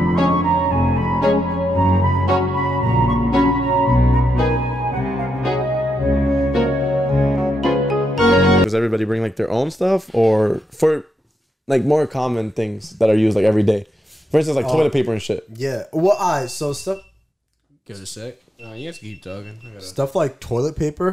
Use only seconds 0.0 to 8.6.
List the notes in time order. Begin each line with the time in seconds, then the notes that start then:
Already playing: F2 F3 B5
0.17 G#3 C#4 G#4 C#5 C#6
0.44 C#5 A#5
0.70 F1 F2 G#5
0.96 F3 B5
1.22 G#3 C#4 G#4 C#5 A#5
1.49 C#5 G#5
1.75 F#1 F#2 A#5
2.01 C#3 B5
2.28 F#3 C#4 F#4 C#5 C#6
2.54 C#5 B5
2.80 A#1 A#2 A#5
3.07 A#3 C#6
3.33 F#3 C#4 F#4 C#5 B5
3.60 C#5 A#5
3.86 B1 B2 B5
4.13 B3 A#5
4.38 D#3 D#4 G#4 B4 G#5
4.64 D#5
4.91 C2 C3 F#5
5.17 C4 F5
5.45 F#3 G#3 D#4 F#4 G#4 D#5
5.71 D#5
5.99 C#2 C#3 C#5
6.27 C#4
6.54 F3 A#3 F#4 A#4
6.81 F#3 A#4
7.09 C#2 C#3 G#3
7.37 F#3 C#4
7.63 F3 G#3 C#4 F4 G#4 B4 B5
7.90 G#3 G#4 G#5
8.18 F#1 F#2 F#3 A#3 C#4 A#4 F#5 A#5 C#6
8.31 C#4 C#5 A#5
8.36 C#3
8.44 A#3 F#5 C#6
8.53 F#4 A#5
8.58 C#4 C#5